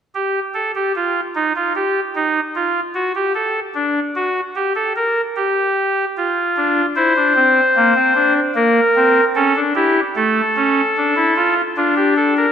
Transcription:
pipe organ
0.15 G4
0.54 A4
0.75 G4
0.95 F4
1.35 D#4
1.56 F4
1.75 G4
2.15 D#4
2.55 F4
2.95 F#4
3.15 G4
3.35 A4
3.75 D4
4.16 F#4
4.56 G4
4.76 A4
4.96 A#4
5.36 G4
6.17 F4
6.57 D4
6.96 E4 C5
7.16 D4
7.36 C4
7.76 A#3
7.95 C4
8.15 D4
8.55 A#3 A#4
8.96 C4
9.35 C#4 A4
9.56 D4
9.75 E4 G4
10.16 A3 A4
10.56 C#4
10.97 D4
11.16 E4
11.36 F4
11.77 D4 F4
11.96 G4
12.17 A4
12.37 A#4

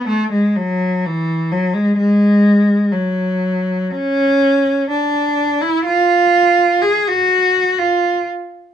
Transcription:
cello
0.08 A3
0.32 G#3
0.56 F#3
1.05 E3
1.51 F#3
1.74 G#3
1.97 G#3
2.92 F#3
3.91 C#4
4.91 D4
5.61 E4
5.85 F4
6.82 G#4
7.08 F#4
7.78 F4

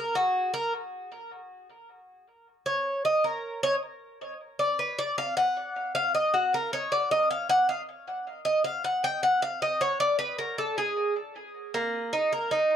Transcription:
cuban tres
Already playing: A#4
0.15 F#4
0.54 A#4
2.66 C#5
3.05 D#5
3.24 A#4
3.63 C#5
4.59 D5
4.79 B4
4.99 D5
5.18 F5
5.37 F#5
5.95 F5
6.15 D#5
6.34 F#4
6.54 A#4
6.73 C#5
6.92 D5
7.11 D#5
7.31 F5
7.49 F#5
7.69 F5
8.45 D#5
8.64 F5
8.84 F#5
9.04 G5
9.23 F#5
9.42 F5
9.62 D#5
9.81 C#5
10.00 D5
10.19 B4
10.39 A#4
10.58 A4
10.78 G#4
11.74 A#3
12.13 D#4
12.33 A#4
12.51 D#4

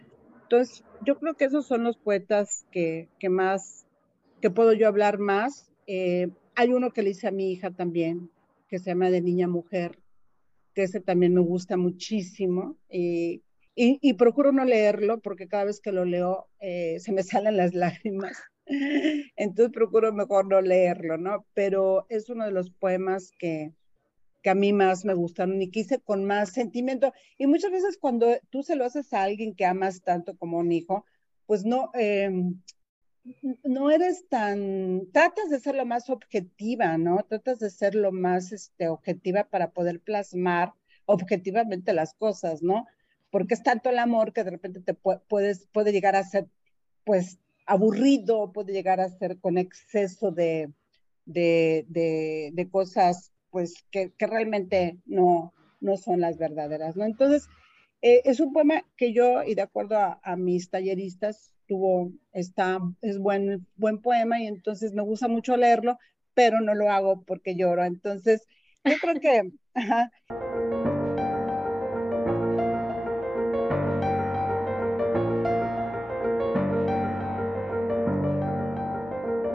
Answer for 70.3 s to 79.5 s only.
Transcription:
upright piano
Already playing: A#1 A#2 A#3 A#4 C#5 F5
70.41 C5
70.52 A#3 A#4
70.72 A#3 C#5
70.85 G1 G2 D5
70.99 A#3
71.03 A#4
71.18 A#3 G5
71.33 A#4
71.48 G5
71.65 A#4
71.81 C5
71.92 A#3 A#4
72.12 A#3 D5
72.26 A#1 A#2 C#5
72.40 A#3 A#4
72.58 A#3 F5
72.73 A#4
72.89 F5
73.06 A#4
73.22 C5
73.35 A#3 A#4
73.53 C#5
73.58 A#3
73.70 G1 G2 D5
73.83 A#3
73.87 A#4
74.02 G5
74.06 A#3
74.19 A#4
74.34 G5
74.49 A#4
74.67 C5
74.78 A#3 A#4
74.99 A#3 D5
75.14 A#1 A#2 C#5
75.27 A#3 A#4
75.45 F5
75.49 A#3
75.62 A#4
75.77 F5
75.93 A#4
76.10 C5
76.21 A#3 A#4
76.40 A#3 C#5
76.55 G1 G2 D5
76.69 A#3 A#4
76.88 A#3 G5
77.04 A#4
77.21 G5
77.38 A#4
77.55 C5
77.69 A#3 A#4
77.90 D5
77.95 A#3
78.06 G1 G2 A#4
78.20 D3 D5
78.42 G5
78.47 A#3
78.59 A#4
78.77 G5
78.94 A#4
79.11 C5
79.24 A#3
79.28 A#4
79.44 D5
79.49 A#3

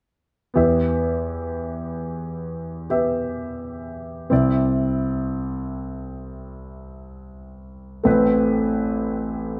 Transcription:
grand piano
0.54 E2 E3 B3 G4 E5
2.89 B3 G4 E5
4.30 C2 C3 C4 E4 D5
8.04 A1 A2 A3 C4 B4

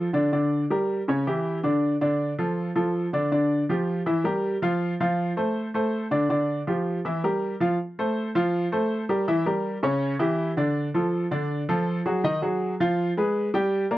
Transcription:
upright piano
0.13 D3 D4 D5
0.32 D3 D4 D5
0.70 G3 G4 A#4
1.08 C#3 C#4 C#5
1.27 E3 E4 G4
1.63 D3 D4 D5
2.01 D3 D4 D5
2.39 F3 F4 A4
2.76 F3 F4 A4
3.13 D3 D4 D5
3.32 D3 D4 D5
3.69 F3 F4 G4
4.06 E3 E4 E5
4.24 G3 G4 A#4
4.62 F3 F4 F5
5.00 F3 F4 F5
5.37 A3 A4 C5
5.74 A3 A4 C5
6.11 D3 D4 D5
6.29 D3 D4 D5
6.67 F3 F4 G4
7.05 E3 E4 E5
7.24 G3 G4 A#4
7.60 F3 F4 F5
7.99 A3 A4 C5
8.35 F3 F4 F5
8.72 A3 A4 C5
9.09 G3 G4 A#4
9.28 E3 E4 E5
9.46 G3 G4 A#4
9.83 C#3 C#4 C#5
10.19 E3 E4 G4
10.57 D3 D4 D5
10.94 F3 F4 A4
11.31 D3 D4 D5
11.69 F3 F4 A4
12.06 F#3 F#4 G#4
12.24 D#3 D#4 D#5
12.42 F#3 F#4 G#4
12.80 F3 F4 F5
13.17 G#3 G#4 B4
13.54 G3 G4 G5
13.91 A#3 A#4 D5

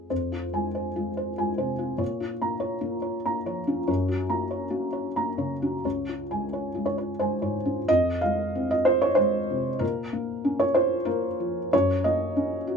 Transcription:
felt piano
Already playing: F2 G#3 C4 F4 G#4
0.10 F2 C5
0.32 F4
0.53 G#3 G#5
0.75 C5
0.96 G#3 F4
1.17 C5
1.38 G#3 G#5
1.58 C3 C5
1.78 C4 F4
1.98 A#2 C#5
2.20 F4
2.42 A#3 A#5
2.60 C#5
2.81 A#3 F4
3.02 C#5
3.26 A#3 A#5
3.46 F3 C#5
3.67 C#4 F4
3.88 F#2 C#5
4.08 F#4
4.29 A#3 A#5
4.51 C#5
4.70 A#3 F#4
4.93 C#5
5.16 A#3 A#5
5.38 C#3 C#5
5.62 C#4 F#4
5.85 C#2 C#5
6.09 F4
6.31 G#3 G#5
6.53 C#5
6.74 G#3 F4
6.86 C#5
6.98 C#5
7.19 G#3 C5 G#5
7.42 G#2 C#5
7.65 C#4 F4
7.88 F2 D#5
8.21 G#3 F5
8.55 C4
8.71 D#5
8.85 F4 C5
9.02 C#5
9.15 G#3 C5
9.50 C3
9.79 A#2 A#4
10.13 A#3
10.45 C#4
10.60 C#5
10.74 F4 C5
11.05 A#3 A#4
11.40 F3
11.73 F#2 C#5
12.04 A#3 D#5
12.36 C#4
12.67 F#4

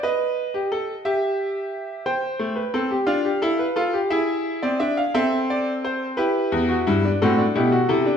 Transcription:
grand piano
0.03 B4 D#5
0.54 G4
0.72 A4
1.05 G4 E5
2.06 C5 G5
2.39 A3
2.56 B4
2.74 C4 A4
2.91 G4
3.07 D4 F4 F5
3.25 G4
3.42 E4 A4
3.59 B4
3.76 F4 A4
3.93 G4
4.10 E4 G#4 E5
4.63 C4 D5
4.80 D4 E5
4.97 F5
5.14 C4 A4 E5
5.50 D5
5.85 C5
6.17 E4 G4 B4
6.52 E2
6.69 F#4
6.87 G2 E4
7.05 D4
7.22 A2 C4 F#4 A4
7.38 D4
7.55 B2 E4 G4
7.72 F#4
7.89 C3 E4 A4
8.06 D4

